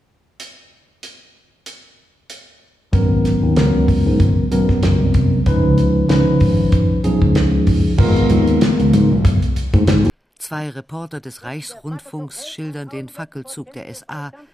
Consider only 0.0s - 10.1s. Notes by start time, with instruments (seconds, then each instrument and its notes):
0.40 closed hi-hat
1.03 closed hi-hat
1.66 closed hi-hat
2.30 closed hi-hat
2.93 fretless electric bass G#1, tine electric piano F#3 B3 C#4 A#4, kick, closed hi-hat
3.25 snare, closed hi-hat
3.42 fretless electric bass D#2
3.56 fretless electric bass C#2, tine electric piano F#3 B3 C#4 A#4, snare, closed hi-hat
3.74 fretless electric bass C#2
3.88 kick, open hi-hat
4.06 fretless electric bass G#2
4.20 fretless electric bass G#1, kick, closed hi-hat
4.51 fretless electric bass B1, tine electric piano F#3 B3 C#4 A#4, closed hi-hat
4.69 kick, snare
4.83 fretless electric bass F#1, snare, closed hi-hat
5.01 fretless electric bass C2
5.14 kick, closed hi-hat
5.46 fretless electric bass C#2, tine electric piano F3 C#4 D#4 B4, kick, closed hi-hat
5.64 fretless electric bass C#2
5.78 closed hi-hat
6.08 fretless electric bass C#2, tine electric piano F3 C#4 D#4 B4, snare, closed hi-hat
6.40 fretless electric bass G#1, kick, open hi-hat
6.72 kick, closed hi-hat
7.04 fretless electric bass B1, tine electric piano F3 C#4 D#4 G#4, closed hi-hat
7.22 fretless electric bass C#2, kick
7.35 snare, closed hi-hat
7.67 kick, open hi-hat
7.98 fretless electric bass G#1, tine electric piano G#3 B3 F4 A#4, kick, crash
8.16 closed hi-hat
8.30 fretless electric bass D#2, closed hi-hat, low conga
8.47 closed hi-hat
8.61 snare, closed hi-hat, high conga
8.80 fretless electric bass C#2, closed hi-hat
8.93 fretless electric bass G#2, closed hi-hat, low conga
9.11 fretless electric bass B1
9.25 kick, closed hi-hat
9.42 closed hi-hat
9.56 closed hi-hat
9.74 fretless electric bass G#2, kick, closed hi-hat, high conga
9.87 fretless electric bass G#2, snare, closed hi-hat, low conga
10.05 fretless electric bass D#2, closed hi-hat, high conga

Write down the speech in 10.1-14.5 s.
Zwei Reporter des Reichsrundfunks schildern den Fackelzug der SA